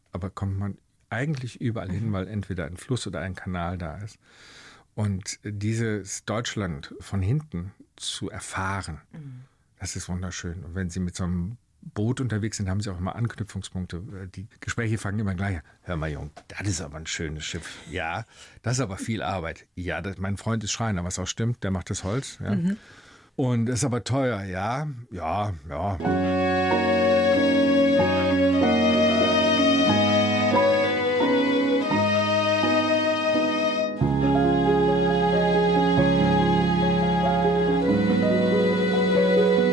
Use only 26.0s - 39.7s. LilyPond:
<<
  \new Staff \with { instrumentName = "Violin section" } { \time 3/4 \key cis \dorian \tempo 4 = 92 cis''2.~ | cis''4 dis''2~ | dis''4 cis''8 b'4. | dis''2~ dis''8 r8 |
gis'2.~ | gis'2. | b'2. | }
  \new Staff \with { instrumentName = "Felt piano" } { \time 3/4 \key cis \dorian << { fis''4 ais''2 | gis''4 fis''8 dis''16 e''16 dis''4 | gis''4 b''4 ais''4 | ais''4 gis''4 r4 |
r8 eis''4. dis''4 | cis''2 eis''4 | r8 dis''4. cis''4 | } \\ { fis,4 <ais dis' cis''>4 <ais dis' cis''>4 | fis,4 <ais dis' cis''>4 <ais dis' cis''>4 | gis,4 <b dis' b'>4 <b dis' b'>4 | gis,4 <b dis' b'>4 <b dis' b'>4 |
\tuplet 3/2 { cis,8 cis'8 eis'8 gis'8 cis''8 eis''8 cis''8 gis'8 cis'8 } | \tuplet 3/2 { cis,8 gis,8 eis'8 gis'8 cis''8 eis''8 cis''8 gis'8 cis'8 } | \tuplet 3/2 { gis,8 b8 fis'8 gis'8 b'8 fis''8 b'8 gis'8 b8 } | } >> }
  \new Staff \with { instrumentName = "Cello" } { \time 3/4 \key cis \dorian fis'2 cis'4 | dis'8 cis'8 ais4 dis'8 cis'8 | b2 cis'4 | dis'2~ dis'8 r8 |
eis2.~ | eis2. | fis2. | }
>>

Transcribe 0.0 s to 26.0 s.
aber kommt man eigentlich überall hin, mhm. weil entweder ein Fluss oder ein Kanal da ist. Und dieses Deutschland von hinten zu erfahren, mhm. das ist wunderschön. Und wenn Sie mit so einem Boot unterwegs sind, haben sie auch immer Anknüpfungspunkte. Die Gespräche fangen immer gleich. Hör mal, Jung, das ist aber ein schönes Schiff. Ja, das ist aber viel Arbeit. Ja, das, mein Freund ist Schreiner, was auch stimmt, der macht das Holz. Ja. Mhm. Und ist aber teuer, ja, ja, ja.